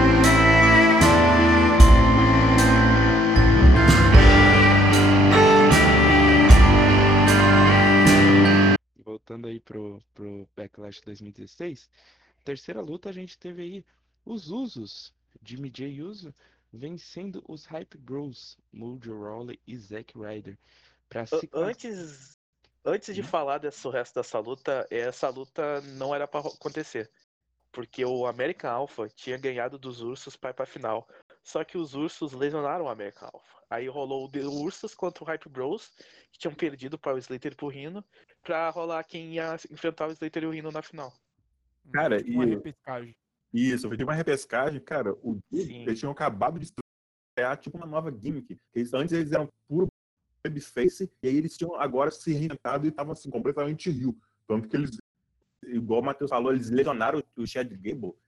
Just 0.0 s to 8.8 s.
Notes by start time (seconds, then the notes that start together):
Already playing: A1 A2 E3 A3 C4 G4 C5 E5 A5 G6
0.23 A2 E3 A3 E4 E6, closed hi-hat
0.61 A2 E3 A3 D6
1.00 E2 A2 E3 A3 D4 C6, snare, closed hi-hat
1.39 A2 E3 A3
1.78 A1 A2 E3 A3 C4 D5 C6, kick, closed hi-hat
2.17 A2 E3 A3
2.56 A2 E3 A3 G6, closed hi-hat
2.95 A2 E3 A3
3.34 A1 A2 E3 A3 A6, kick
3.56 B1
3.62 mid tom
3.74 A1 A2 E3 A3 F4 G6
3.88 snare
3.96 G1
4.13 G1 G2 D3 G3 A3 D4 G4 A4 A6, kick, splash, crash
4.53 G2 D3 G3 A3 D4 G4
4.90 G2 D3 G3 A3 D4 G4 F6, closed hi-hat
5.31 G2 D3 G3 A3 D4 G4 A4 E6
5.69 D2 G2 D3 G3 A3 D4 G4 D6, snare, closed hi-hat
6.09 G2 D3 G3 A3 D4 G4
6.48 G1 G2 D3 G3 A3 D4 G4 D6, kick, closed hi-hat
6.88 G2 D3 G3 A3 D4 G4
7.27 G2 D3 G3 A3 D4 F4 G4 G6, closed hi-hat
7.66 G2 D3 G3 A3 D4 G4
8.05 G2 D3 G3 A3 D4 G4 A6, snare, closed hi-hat
8.44 G2 D3 G3 A3 D4 G4 G6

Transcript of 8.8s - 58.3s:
E Voltando aí pro, pro Backlash 2016, terceira luta a gente teve aí os Usos, Jimmy J Uso, vencendo os Hype Bros, Mojo Rawley e Zack Ryder, pra se Antes, antes de Hum? falar desse o resto dessa luta, essa luta não era pra acontecer. Porque o American Alpha tinha ganhado dos ursos para ir pra final. Só que os ursos lesionaram o American Alpha. Aí rolou o The Ursos contra o Hype Bros, que tinham perdido para o Slater e pro Rino, pra rolar quem ia enfrentar o Slater e o Rino na final. Cara, Tipo Uma e- repescagem. Isso, foi tipo uma repescagem, cara. O Sim. eles tinham acabado de criar tipo uma nova gimmick. Eles, antes eles eram puro babyface, e aí eles tinham agora se reinventado e estavam assim, completamente rio. Tanto que eles, igual o Matheus falou, eles lesionaram o Chad Gable.